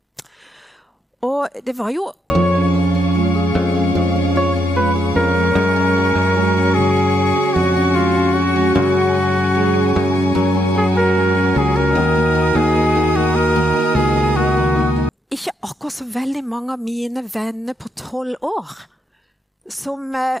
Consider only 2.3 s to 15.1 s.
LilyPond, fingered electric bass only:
\new Staff \with { instrumentName = "Fingered electric bass" } { \clef bass \time 4/4 \key fis \major \tempo 4 = 75 eis,4. eis,8 eis,4. eis,8 | fis,8. fis,4. r16 eis,4. | fis,4. fis,8 fis,4. cis,8 | dis,8. dis,4. r16 cis,4. | }